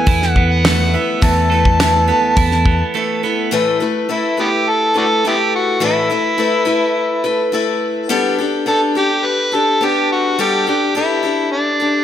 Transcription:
Already playing: E2 E3 A3 B3 E4 A4 B4 G#5
0.07 E2 E4, kick, open hi-hat
0.22 snare
0.31 F#5
0.36 B3, kick
0.52 F#5
0.64 A3 E4 A4 B4, snare, open hi-hat
0.94 B3 E4 A4 B4 E5
1.22 E2 E3 A3 E4 A4 B4 A5, kick, open hi-hat
1.50 A3 A4 B4
1.54 E4
1.65 kick
1.80 E3 A3 E4 A4 B4, snare, open hi-hat
2.08 B3 E4 A4 B4
2.37 E2 E4, kick, open hi-hat
2.51 snare
2.66 B3, kick
2.94 A3 E4 A4 B4
3.23 B3 E4 A4 B4
3.51 A2 E3 A3 E4 A4 B4
3.80 A3 E4 A4 B4
4.09 A3 E4 A4 B4
4.37 A3 B3 E4 G4 A4 B4
4.69 A4
4.94 A3 D4 E4 F#4 A4 B4
5.25 A3 B3 E4 G4 A4 B4
5.56 F#4
5.80 A2 E3 A3 E4 A4 B4
5.84 E4
6.10 A3 E4 A4 B4
6.38 A3 E4 A4 B4
6.65 A3 E4 A4 B4
7.24 A3 E4 A4 B4
7.52 A3 E4 A4 B4
8.09 G3 B3 D4 G4 A4
8.38 D4 G4 A4
8.66 B3 D4 G4 A4
8.95 D4 G4 A4
9.26 B4
9.52 D4 G4 A4
9.81 B3 D4 G4 A4
10.12 F#4
10.39 G3 B3 D4 G4 A4
10.67 D4 G4 A4
10.95 B3 D4 E4 G4 A4
11.23 D4 G4 A4
11.52 D4
11.80 D4 G4 A4

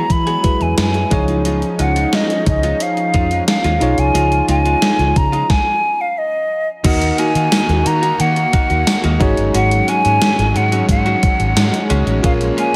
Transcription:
Already playing: F#3 G#3 E4 F#4 G#4 B4 A#5
0.10 E3 B5, kick, closed hi-hat
0.27 B3 F#4 G#4, closed hi-hat
0.43 E4 F#4 G#4 B4, muted clean electric guitar stroke, kick, closed hi-hat
0.61 E2 G#5, muted clean electric guitar stroke, closed hi-hat
0.78 F#2 G#5, muted clean electric guitar stroke, snare, closed hi-hat
0.94 muted clean electric guitar stroke, closed hi-hat
1.10 C#2 F3 G#3 C#4 D#4 F4 G#4 C#5, kick, closed hi-hat
1.28 G#3 D#4 F4, closed hi-hat
1.45 G#3 D#4 F4, closed hi-hat
1.62 muted clean electric guitar stroke, closed hi-hat
1.79 C#2 G#3 D#4 F4 F#5, closed hi-hat
1.96 G#3 D#4 F4, closed hi-hat
2.12 G#3 D#4 F4 D#5, snare, closed hi-hat
2.29 muted clean electric guitar stroke, closed hi-hat
2.46 C#2 D#5, muted clean electric guitar stroke, kick, closed hi-hat
2.63 G#3 D#4 F4, closed hi-hat
2.80 F5, muted clean electric guitar stroke, closed hi-hat
2.97 muted clean electric guitar stroke, closed hi-hat
3.14 F2 G#3 D#4 F4, kick, closed hi-hat
3.31 G#3 D#4 F4, closed hi-hat
3.48 F5, snare, closed hi-hat
3.64 D#2 G#3 D#4 F4, closed hi-hat
3.80 B1 G#3 D#4 F4 G#4 C#5, closed hi-hat
3.98 C2 G#5, muted clean electric guitar stroke, closed hi-hat
4.15 C#2 G#3 D#4 F4, closed hi-hat
4.31 muted clean electric guitar stroke, closed hi-hat
4.48 C#2 G#3 D#4 F4 G#5, closed hi-hat
4.65 G#3 D#4 F4, closed hi-hat
4.81 G#3 D#4 F4, snare, closed hi-hat
4.99 C#2, muted clean electric guitar stroke, closed hi-hat
5.16 C#3 A#5, muted clean electric guitar stroke, kick, closed hi-hat
5.32 G#3 D#4 F4, closed hi-hat
5.50 G#5, kick, snare
6.01 F5
6.18 D#5
6.84 D#2 D#3 A#3 D#4 F#4 A#4 D#5 F#5, kick, closed hi-hat, crash
7.01 muted clean electric guitar stroke, closed hi-hat
7.18 A#3 D#4 F#4 G#5, closed hi-hat
7.35 D#3 A#3 D#4 F#4, closed hi-hat
7.51 A#3 D#4 F#4, snare, closed hi-hat, tambourine
7.69 D#2, closed hi-hat
7.85 D#3 A#3 D#4 A#5, muted clean electric guitar stroke, closed hi-hat
8.02 A#3 D#4 F#4, closed hi-hat
8.19 D#3 A#3 D#4 F#5, muted clean electric guitar stroke, closed hi-hat
8.36 muted clean electric guitar stroke, closed hi-hat
8.53 A#3 D#4 F#4, kick, closed hi-hat
8.70 D#2 A#3 D#4 F#4, closed hi-hat
8.87 snare, closed hi-hat, tambourine
9.04 D#2 A#3 D#4 F#4, closed hi-hat
9.19 G#1 G#2 D#3 F#3 G#3 C#4 D#4 F#4 G#4 C#5, kick, closed hi-hat
9.37 G1, muted clean electric guitar stroke, closed hi-hat
9.54 G#1 G#3 C#4 F#4 F#5, closed hi-hat
9.71 muted clean electric guitar stroke, closed hi-hat
9.88 G#3 C#4 F#4 G#5, closed hi-hat
10.05 G#2 G#3 C#4 F#4, closed hi-hat
10.22 G#3 C#4 F#4, snare, closed hi-hat, tambourine
10.39 G#1, muted clean electric guitar stroke, closed hi-hat
10.54 G#2 D#3 G#3 F#5, muted clean electric guitar stroke, closed hi-hat
10.72 G#3 C#4 F#4, closed hi-hat
10.88 G#2 D#3 G#3 F#5, muted clean electric guitar stroke, kick, closed hi-hat
11.06 G#3 C#4 F#4, closed hi-hat
11.23 muted clean electric guitar stroke, kick, closed hi-hat
11.40 G#1, muted clean electric guitar stroke, closed hi-hat
11.55 G#2 D#3 G#3, muted clean electric guitar stroke, snare, closed hi-hat, tambourine
11.73 muted clean electric guitar stroke, closed hi-hat
11.90 C#2 G#3 C#4 F#4, closed hi-hat
12.07 A1 G#3 C#4 F#4, closed hi-hat
12.23 A#2 F3 G#3 A#3 C#4 F4 G#4 A#4 C#5 F5, kick, closed hi-hat
12.41 muted clean electric guitar stroke, closed hi-hat
12.57 G#3 C#4 F4 G#5, closed hi-hat

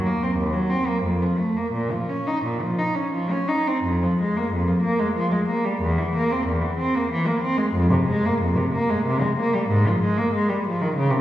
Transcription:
0.06 A#3
0.23 C4
0.37 D#2
0.52 F#3
0.70 C4
0.87 A#3
1.03 F2
1.22 F3
1.38 A3
1.57 A#3
1.73 A#2
1.92 F3
2.09 C#4
2.27 D#4
2.44 A#2
2.61 F3
2.78 D#4
2.95 C#4
3.13 F3
3.31 C#4
3.48 D#4
3.67 C4
3.84 F2
4.03 F3
4.21 G#3
4.37 A#3
4.52 F2
4.67 F3
4.82 A#3
4.99 G#3
5.16 F3
5.31 G#3
5.48 A#3
5.65 G3
5.81 E2
5.98 E3
6.15 A#3
6.31 C4
6.46 E2
6.62 E3
6.79 C4
6.95 A#3
7.11 E3
7.27 A#3
7.42 C4
7.58 G#3
7.74 F2
7.92 C3
8.09 G#3
8.25 A#3
8.41 F2
8.56 C3
8.74 A#3
8.90 G#3
9.06 C3
9.21 G#3
9.37 A#3
9.54 G3
9.69 G#2
9.87 F3
10.02 G#3
10.18 A#3
10.34 G#3
10.49 G3
10.67 F3
10.82 D#3
10.96 C#3
11.10 C3

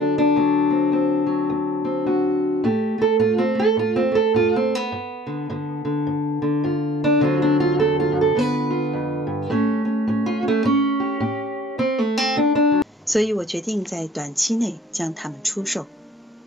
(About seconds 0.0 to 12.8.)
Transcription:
Already playing: D2 D3 F#3 C4 D4
0.18 D4
0.36 D2 F#3
0.70 C4
0.92 D2 C4
1.26 F#3
1.50 D2
1.85 C4
2.06 D2 F#4
2.64 A2 A3 G4
2.98 A3 A4
3.19 A2 F4
3.38 C4
3.55 A3
3.59 A4
3.77 A2 F4
3.96 C4
4.12 A3 A4
4.34 A2 F4
4.56 C4
4.75 B3
4.92 G2
5.27 D3
5.49 G2 D3
5.85 D3
6.07 G2
6.42 D3
6.64 G2 F4
7.04 D4
7.20 D2 D3 F#3 C4 F4
7.42 D4
7.60 F4
7.78 E2 A4
8.00 F4
8.12 F#2
8.21 A4
8.35 G2 D3 B3 F4 B4
8.70 F4
8.93 F2
9.27 G2
9.50 A2 A3 C#4 G4
9.85 C#4
10.07 A2 C#4
10.26 F4
10.43 C#4
10.48 A3
10.64 A2 C#4
11.00 G4
11.20 A2 G4
11.78 D2 C4
11.98 A3
12.17 C4
12.36 D2 D4
12.55 D4
12.72 F#3

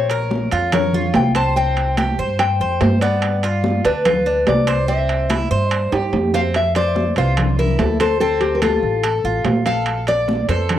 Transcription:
Already playing: A#1 C#5
0.10 A#4, high conga, high timbale
0.31 high conga, low timbale
0.51 F2 F4, high conga, high timbale
0.72 A#4 C#5, high conga, low conga, high timbale
0.93 F4, high conga, low conga
1.14 C2 G5, high conga, high timbale, low timbale
1.35 C5 A5, high conga, high timbale
1.56 C4 G5, high conga
1.77 high conga, high timbale
1.97 G4, high conga, high timbale, low timbale
2.18 G2 C5
2.39 G5, high conga, high timbale
2.60 F2 C5, high conga
2.81 G2 C5, high conga, high timbale, low timbale
3.01 B3 D5, high timbale
3.22 high conga, high timbale
3.43 F4, high conga, high timbale
3.64 high conga, low timbale
3.85 D2 D4 B4, high conga, high timbale
4.05 F4 B4, high conga, low conga, high timbale
4.26 D4, high conga
4.47 C2 D5, high conga, high timbale, low timbale
4.67 C5, high conga, high timbale
4.88 C4 E5, high conga
5.09 high conga, high timbale
5.30 E4, high conga, high timbale, low timbale
5.51 G2 C5
5.70 D5, high conga, high timbale
5.92 G2 G4, high conga, high timbale
6.13 F2, high conga, high timbale
6.34 C4 F5, high conga, low timbale
6.54 E5, high conga, high timbale
6.75 C5 D5, high conga, high timbale
6.95 high conga, low timbale
7.16 C2 F4 C5, high conga, high timbale
7.37 high conga, low conga, high timbale
7.59 E4 A#4, high conga, low conga
7.79 D2 A4, high conga, high timbale, low timbale
8.00 A4 C5, high conga, high timbale
8.20 C4 A4, high conga
8.41 G4, high conga, high timbale
8.55 A#4
8.62 F4 A4, high conga, high timbale, low timbale
8.83 A1
9.04 A4, high conga, high timbale
9.24 A1 F4, high conga
9.45 A#1, high conga, high timbale, low timbale
9.66 A4 F5, high conga, high timbale
9.86 high conga, high timbale
10.07 D5, high conga, high timbale
10.28 high conga, low timbale
10.48 F2 A4 C5, high conga, high timbale
10.69 high conga, low conga, high timbale

